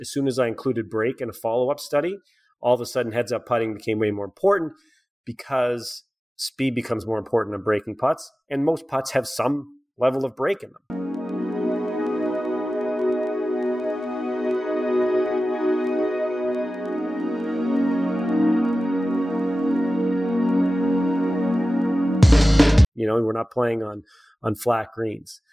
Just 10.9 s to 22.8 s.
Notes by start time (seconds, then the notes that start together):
Already playing: B3 D#4 F#4 G#4 D#5
13.39 B3 D#4 F#4 G#4 D#5
16.33 F#3 A#3 C#4 D#4 A#4
19.28 F#3 A#3 C#4 D#4 A#4
22.23 G#1, kick, closed hi-hat, crash
22.32 snare
22.41 closed hi-hat
22.59 snare, closed hi-hat
22.69 closed hi-hat
22.78 C#2, kick, closed hi-hat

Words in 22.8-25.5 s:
You know, we're not playing on on flat greens.